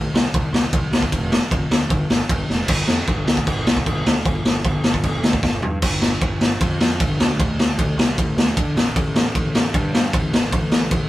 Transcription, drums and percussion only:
0.15 snare
0.34 kick, ride
0.54 snare
0.73 kick, ride
0.93 snare
1.02 kick
1.12 kick, ride
1.32 snare
1.51 kick, ride
1.71 snare
1.90 kick, ride
2.10 snare
2.29 kick, ride
2.50 snare
2.68 kick, crash
2.87 snare
3.07 kick, crash
3.28 snare
3.37 kick
3.47 kick, crash
3.67 snare
3.77 kick
3.86 kick, crash
4.06 snare
4.25 kick, crash
4.45 snare
4.64 kick, crash
4.84 snare
4.94 kick
5.03 kick, crash
5.24 snare
5.33 kick
5.43 kick, snare
5.62 floor tom
5.82 kick, crash
6.02 snare
6.21 kick, ride
6.41 snare
6.60 kick, ride
6.81 snare
7.00 kick, ride
7.20 snare
7.40 kick, ride
7.59 snare
7.79 kick, ride
7.99 snare
8.18 kick, ride
8.38 snare
8.57 kick, ride
8.77 snare
8.96 kick, ride
9.16 snare
9.35 kick, ride
9.55 snare
9.74 kick, ride
9.95 snare
10.13 kick, ride
10.34 snare
10.52 kick, ride
10.72 snare
10.91 kick, ride

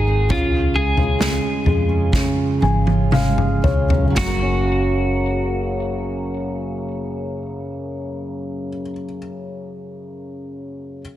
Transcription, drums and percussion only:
0.30 kick, floor tom
0.97 floor tom
1.21 snare
1.66 floor tom
2.13 kick, snare
2.62 high tom
2.87 high tom
3.12 mid tom
3.38 mid tom
3.64 floor tom
3.90 floor tom
4.17 kick, snare

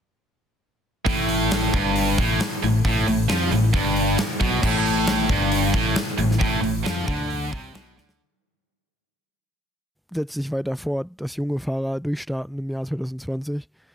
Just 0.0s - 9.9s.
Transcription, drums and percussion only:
1.06 kick, open hi-hat
1.29 open hi-hat
1.51 snare, open hi-hat
1.74 kick, open hi-hat
1.96 open hi-hat
2.18 kick
2.40 snare, open hi-hat
2.64 open hi-hat
2.85 kick, open hi-hat
3.08 open hi-hat
3.29 snare, open hi-hat
3.51 open hi-hat
3.74 kick, open hi-hat
3.96 open hi-hat
4.18 snare, open hi-hat
4.41 kick, open hi-hat
4.63 kick, crash
4.86 open hi-hat
5.07 snare, open hi-hat
5.29 kick, open hi-hat
5.52 open hi-hat
5.74 kick, open hi-hat
5.96 snare, open hi-hat
6.18 open hi-hat
6.31 snare
6.41 kick, open hi-hat
6.64 open hi-hat
6.86 snare, open hi-hat
7.08 kick, open hi-hat
7.30 open hi-hat
7.53 kick
7.75 snare, open hi-hat
7.98 snare
8.09 snare

